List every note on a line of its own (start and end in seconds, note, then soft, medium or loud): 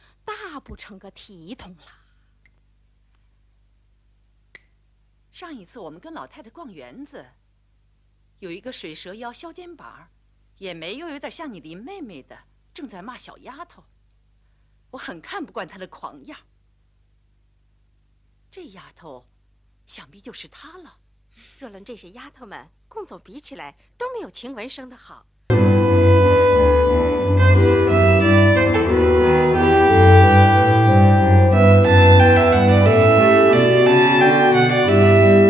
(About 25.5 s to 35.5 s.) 25.50 25.86 G2 medium
25.50 25.84 G2 soft
25.50 25.84 B3 soft
25.50 25.85 D4 soft
25.50 25.59 F4 medium
25.50 27.51 G4 soft
25.50 27.39 B4 medium
25.58 26.21 E4 medium
25.87 26.20 F#2 soft
25.87 26.18 F#2 soft
26.21 26.54 E2 medium
26.21 26.52 E2 soft
26.21 27.53 D4 medium
26.55 26.88 D2 soft
26.55 26.85 D2 soft
26.88 27.21 E2 medium
26.88 27.19 E2 soft
27.22 27.52 F#2 soft
27.22 27.57 F#2 medium
27.39 27.56 C5 medium
27.52 27.90 E2 medium
27.52 27.86 B3 soft
27.52 28.84 E4 soft
27.52 28.85 G4 soft
27.56 27.86 E2 soft
27.56 28.21 G4 medium
27.56 27.89 B4 medium
27.89 28.22 F#2 medium
27.89 28.19 F#2 soft
27.89 28.21 E5 medium
28.22 28.55 G2 medium
28.22 28.53 G2 soft
28.22 28.88 E4 medium
28.22 28.55 D5 medium
28.56 28.91 E2 medium
28.56 28.86 E2 soft
28.56 28.63 C5 medium
28.74 28.80 A4 medium
28.85 29.49 B3 soft
28.85 29.53 F#4 soft
28.85 29.53 A4 soft
28.89 29.23 D#2 medium
28.89 29.20 D#2 soft
28.89 29.55 F#4 medium
28.89 29.55 B4 medium
29.23 29.53 D#3 soft
29.23 29.56 D#3 medium
29.51 29.86 B3 soft
29.51 31.48 E4 soft
29.51 31.49 G4 soft
29.56 29.86 E2 soft
29.56 29.89 E2 medium
29.56 31.34 G4 medium
29.56 29.91 G4 medium
29.89 30.19 F#2 soft
29.89 30.22 F#2 medium
29.89 30.22 A4 medium
30.22 30.52 G2 soft
30.22 30.54 G2 medium
30.22 30.64 B4 medium
30.55 30.84 A2 soft
30.55 30.87 A2 medium
30.88 31.17 G2 soft
30.88 31.20 G2 medium
30.88 31.55 C5 medium
31.21 31.53 F#2 medium
31.21 31.50 F#2 medium
31.50 31.84 G2 medium
31.50 32.80 B3 soft
31.50 32.81 E4 soft
31.50 32.82 G4 soft
31.50 32.87 B4 medium
31.50 31.84 E5 medium
31.54 31.83 G2 soft
31.86 32.19 F#2 medium
31.86 32.17 F#2 soft
31.86 32.21 A5 medium
32.19 32.54 E2 medium
32.19 32.50 E2 soft
32.19 32.38 G5 medium
32.37 32.54 E5 medium
32.53 32.83 G2 medium
32.53 32.88 G2 medium
32.53 32.69 F#5 medium
32.71 32.87 D5 medium
32.81 33.48 C#4 soft
32.81 33.49 E4 soft
32.81 33.50 G4 soft
32.86 33.16 A2 soft
32.86 33.19 A2 medium
32.86 33.21 A4 medium
32.86 33.55 E5 medium
33.19 33.50 A3 soft
33.19 33.54 A3 medium
33.19 33.55 G4 medium
33.48 34.81 B3 soft
33.48 34.82 F#4 soft
33.52 33.83 B2 soft
33.52 33.85 B2 medium
33.52 34.89 F#4 medium
33.52 33.88 D5 medium
33.85 34.16 C#3 soft
33.85 34.21 C#3 medium
33.85 34.22 A5 medium
34.19 34.50 D3 medium
34.19 34.53 D3 medium
34.19 34.54 G5 medium
34.53 34.84 B2 soft
34.53 34.87 B2 medium
34.53 34.71 F#5 medium
34.72 34.90 D5 medium
34.83 35.48 B3 soft
34.83 35.50 E4 soft
34.87 35.18 G2 soft
34.87 35.21 G2 medium
34.87 35.50 G4 medium
34.87 35.50 E5 medium
35.21 35.50 G3 medium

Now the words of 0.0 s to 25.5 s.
大不成个体统了。上一次我们跟老太太逛园子，有一个水蛇腰、削肩膀，眼眉又有点像你林妹妹的，正在骂小丫头。我很看不惯她的狂样。这丫头，想必就是她了。若论这些丫头们，共总比起来都没有晴雯生的好。